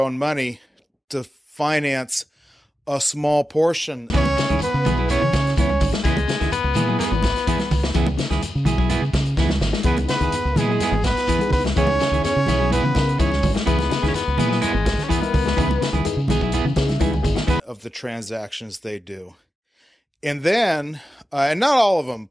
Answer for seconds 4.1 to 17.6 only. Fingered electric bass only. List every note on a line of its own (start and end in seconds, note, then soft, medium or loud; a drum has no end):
4.14 4.35 C#2 loud
4.50 4.60 C#2 medium
4.61 muted fingered electric bass stroke soft
4.74 4.84 C#3 medium
4.86 5.17 B1 loud
5.22 5.32 C#3 medium
5.33 5.53 C#3 medium
5.58 5.78 C#2 loud
5.81 5.91 G#1 loud
6.05 6.25 C#2 medium
6.41 6.51 C#2 loud
6.64 6.74 C#2 medium
6.75 6.96 A#2 medium
7.11 7.32 G#1 medium
7.72 7.92 C#2 medium
7.95 8.15 C#2 loud
8.31 8.41 C#2 medium
8.55 8.65 C#3 medium
8.65 8.97 B1 loud
9.02 9.12 C#3 medium
9.13 9.34 C#3 medium
9.37 9.58 C#2 loud
9.61 9.72 G#1 loud
9.84 10.05 C#2 loud
10.21 10.31 C#2 loud
10.33 muted fingered electric bass stroke soft
10.45 10.55 C#2 medium
10.57 10.77 A#2 medium
10.92 11.13 G#1 medium
11.52 11.73 C#2 medium
11.77 11.97 C#2 loud
12.11 12.22 C#2 medium
12.36 12.46 C#3 medium
12.48 12.79 B1 loud
12.83 12.93 C#3 medium
12.96 13.16 C#3 loud
13.20 13.40 C#2 loud
13.43 13.54 G#1 loud
13.67 13.87 C#2 medium
14.03 14.13 C#2 loud
14.27 14.37 C#2 medium
14.39 14.59 A#2 medium
14.74 14.95 G#1 medium
15.34 15.54 C#2 medium
15.57 15.78 C#2 loud
15.93 16.03 C#2 medium
16.17 16.27 C#3 medium
16.29 16.60 B1 medium
16.65 16.75 C#3 medium
16.76 16.97 C#3 medium
17.00 17.21 C#2 loud
17.24 17.35 G#1 loud
17.48 17.60 C#2 loud